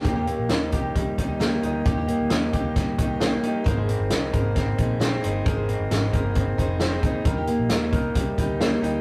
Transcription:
<<
  \new Staff \with { instrumentName = "Clean electric guitar" } { \time 4/4 \key ees \major \tempo 4 = 133 g'8 bes8 ees'8 g'8 g8 ees'8 bes8 ees'8 | g'8 bes8 ees'8 g'8 g8 ees'8 bes8 ees'8 | <aes bes'>8 c'8 ees'8 bes'8 c'8 ees'8 c'8 ees'8 | <aes bes'>8 c'8 ees'8 bes'8 c'8 ees'8 c'8 ees'8 |
bes'8 bes8 ees'8 bes'8 g8 ees'8 bes8 ees'8 | }
  \new Staff \with { instrumentName = "Steel-string acoustic guitar" } { \time 4/4 \key ees \major <ees bes ees' g'>16 <bes ees' g'>4~ <bes ees' g'>16 <ees bes ees' g'>4 <ees bes ees' g'>8 <ees bes ees' g'>8 <ees bes ees' g'>8 | <ees bes ees' g'>16 <bes ees' g'>4~ <bes ees' g'>16 <bes ees' g'>4 <ees bes ees' g'>8 <ees bes ees' g'>8 <ees bes ees' g'>8 | <aes bes ees' aes' c''>16 <ees' aes' c''>4~ <ees' aes' c''>16 <bes ees' aes' c''>4 <bes ees' aes' c''>8 <bes ees' aes' c''>8 <bes ees' aes' c''>8 | <aes bes ees' aes' c''>16 <ees' aes' c''>4~ <ees' aes' c''>16 <bes ees' aes' c''>4 <bes ees' aes' c''>8 <bes ees' aes' c''>8 <bes ees' aes' c''>8 |
<ees g bes ees' g'>16 <bes ees' g'>4~ <bes ees' g'>16 <g bes ees' g'>4 <g bes ees' g'>8 <g bes ees' g'>8 <g bes ees' g'>8 | }
  \new Staff \with { instrumentName = "Fingered electric bass" } { \clef bass \time 4/4 \key ees \major ees,8. bes,,16 ees,8 c,4 d,4 d,8 | ees,8. d,16 ees,8 d,4 c,4 r8 | aes,,8. g,,16 c,8 aes,,4 bes,,4 g,,8 | aes,,8. g,,16 aes,,8 g,,4 f,,4 r8 |
ees,8. bes,,16 ees,8 c,4 d,4 d,8 | }
  \new DrumStaff \with { instrumentName = "Drums" } \drummode { \time 4/4 <hh bd>8 hh8 <hh sn>8 <hh bd>8 <hh bd>8 <hh bd>8 <hh sn>8 hh8 | <hh bd>8 hh8 <hh sn>8 <hh bd>8 <hh bd sn>8 <hh bd>8 <hh sn>8 hh8 | <hh bd>8 hh8 <hh sn>8 <hh bd>8 <hh bd sn>8 <hh bd>8 <hh sn>8 hh8 | <hh bd>8 hh8 <hh sn>8 <hh bd>8 <hh bd>8 <hh bd>8 <hh sn>8 <hh bd>8 |
<hh bd>8 hh8 <hh sn>8 <hh bd>8 <hh bd>8 <hh bd>8 <hh sn>8 hh8 | }
>>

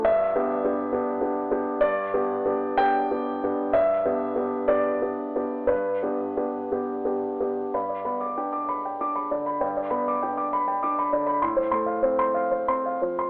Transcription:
\new Staff \with { instrumentName = "Grand piano" } { \time 6/8 \key g \mixolydian \tempo 4. = 64 << { e''2. | d''4. g''4. | e''4. d''4. | b'2~ b'8 r8 |
b''16 d''16 b''16 d'''16 g''16 d'''16 b''16 g''16 d'''16 b''16 d''16 b''16 | g''16 d''16 b''16 d'''16 g''16 d'''16 b''16 g''16 d'''16 b''16 d''16 b''16 | c'''16 c''16 c'''16 f''16 c''16 c'''16 f''16 c''16 c'''16 f''16 c''16 c'''16 | } \\ { g,8 <b d' g'>8 <b d' g'>8 <b d' g'>8 <b d' g'>8 <b d' g'>8 | g,8 <b d' g'>8 <b d' g'>8 <b d' g'>8 <b d' g'>8 <b d' g'>8 | g,8 <b d' g'>8 <b d' g'>8 <b d' g'>8 <b d' g'>8 <b d' g'>8 | g,8 <b d' g'>8 <b d' g'>8 <b d' g'>8 <b d' g'>8 <b d' g'>8 |
g,8 b8 d'4 d'8 d8 | g,8 b8 d'4 d'8 d8 | a,8 a8 c'4 c'8 f8 | } >> }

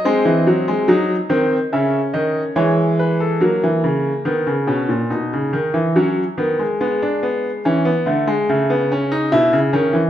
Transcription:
<<
  \new Staff \with { instrumentName = "Grand piano" } { \time 4/4 \key cis \phrygian \tempo 4 = 71 << { dis''2 e''8 dis''8 cis''8 b'16 a'16 | r1 | r1 | } \\ { bis4 dis'8 bis8 cis'4 gis4 | ais4 b8 cis'8 dis'4 cis'8 b16 gis16 | b16 d'16 b8 cis'16 b16 a16 gis16 a16 b16 cis'16 dis'16 e'8 cis'8 | } >> }
  \new Staff \with { instrumentName = "Grand piano" } { \clef bass \time 4/4 \key cis \phrygian gis16 e16 fis16 gis16 fis8 dis8 cis8 dis8 e4 | fis16 e16 cis8 dis16 cis16 b,16 ais,16 b,16 cis16 dis16 e16 fis8 dis8 | gis4 e8 d8 cis4 b,16 cis16 dis16 e16 | }
>>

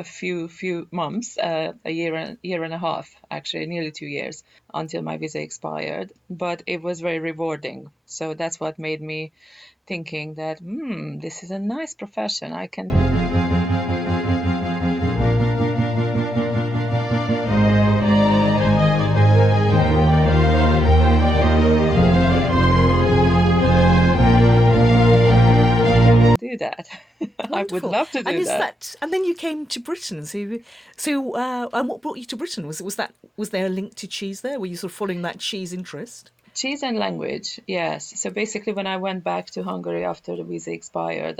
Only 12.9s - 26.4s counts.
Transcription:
<<
  \new Staff \with { instrumentName = "Violin section" } { \time 12/8 \key aes \lydian \tempo 4. = 107 << { r1. | r1 r8 d''4. | ees''4. bes''4. aes''4. aes''4. | g''4. f''4. g''4. ees''4. |
f''4. c'''4. aes''4. aes''4. | g''4. f''4. g''4. f''8 r8 bes''8 | } \\ { f''8 f''8 f''8 f''8 f''8 f''8 f''8 f''8 f''8 f''8 f''8 f''8 | f''8 f''8 f''8 f''8 f''8 f''8 f''8 f''8 f''8 f''8 f''8 f''8 | r1. | r1. |
r1. | r1. | } >> }
  \new Staff \with { instrumentName = "Violin section" } { \time 12/8 \key aes \lydian aes'8 aes'8 aes'8 aes'8 aes'8 aes'8 aes'8 aes'8 aes'8 aes'8 aes'8 aes'8 | bes'8 bes'8 bes'8 bes'8 bes'8 bes'8 bes'8 bes'8 bes'8 bes'8 bes'8 bes'8 | <ees' c''>8 <aes' ees''>8 <ees' c''>8 <aes' ees''>8 <ees' c''>8 <aes' ees''>8 <ees' c''>8 <aes' ees''>8 <ees' c''>8 <aes' ees''>8 <ees' c''>8 <aes' ees''>8 | <ees' bes'>8 <f' g'>8 <ees' bes'>8 <f' g'>8 <ees' bes'>8 <f' g'>8 <ees' bes'>8 <f' g'>8 <ees' bes'>8 <f' g'>8 <ees' bes'>8 <f' g'>8 |
<c' aes'>8 <f' c''>8 <c' aes'>8 <f' c''>8 <c' aes'>8 <f' c''>8 <c' aes'>8 <f' c''>8 <c' aes'>8 <f' c''>8 <c' aes'>8 <f' c''>8 | <f' bes'>8 <d' d''>8 <f' bes'>8 <d' d''>8 <f' bes'>8 <d' d''>8 <f' bes'>8 <d' d''>8 <f' bes'>8 <d' d''>8 <f' bes'>8 <d' d''>8 | }
  \new Staff \with { instrumentName = "Viola section" } { \time 12/8 \key aes \lydian c'8 c'8 c'8 c'8 c'8 c'8 c'8 c'8 c'8 c'8 c'8 c'8 | d'8 d'8 d'8 d'8 d'8 d'8 d'8 d'8 d'8 d'8 d'8 d'8 | c''4. d''4. c''8 ees''8 d''8 c''8 bes'8 aes'8 | c''8 bes'8 d''8 c''4. bes'8 c''8 d''8 c''8 bes'8 g'8 |
aes'8 c''8 d''8 c''8 bes'8 aes'2 c''4. | bes'1. | }
  \new Staff \with { instrumentName = "Harp" } { \time 12/8 \key aes \lydian <f, c' f' aes'>1. | <bes, d' f' bes'>1. | aes,8 ees'8 aes'8 c''8 ees'8 ees8 ees'8 ees8 aes'8 c''8 ees'8 ees8 | ees8 ees'8 f'8 bes'8 ees'8 bes8 ees'8 bes8 f'8 bes'8 ees'8 bes8 |
f8 f'8 aes'8 c''8 f'8 c'8 f'8 c'8 aes'8 c''8 f'8 c'8 | bes,8 d'8 f'8 bes'8 d'8 f8 d'8 f8 f'8 bes'8 d'8 f8 | }
  \new Staff \with { instrumentName = "Cello section" } { \clef bass \time 12/8 \key aes \lydian f,8 f,8 f,8 f,8 f,8 f,8 f,8 f,8 f,8 f,8 f,8 f,8 | bes,8 bes,8 bes,8 bes,8 bes,8 bes,8 bes,8 bes,8 bes,8 bes,8 bes,8 bes,8 | aes,4. aes,4. aes,4. aes,4. | ees,4. ees,4. ees,4. ees,4. |
f,4. f,4. f,4. f,4. | bes,4. bes,4. bes,4. bes,4. | }
  \new Staff \with { instrumentName = "Double bass section" } { \clef bass \time 12/8 \key aes \lydian f,,8 r1 r4. | bes,,8 r1 r4. | aes,,4. aes,,4. aes,,4. aes,,4. | ees,4. ees,4. ees,4. ees,4. |
f,,4. f,,4. f,,4. f,,4. | bes,,4. bes,,4. bes,,4. bes,,4. | }
>>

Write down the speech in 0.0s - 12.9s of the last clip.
few few months, uh, a year and year and a half, actually nearly two years until my visa expired. But it was very rewarding. So that's what made me thinking that, hmm, this is a nice profession. I can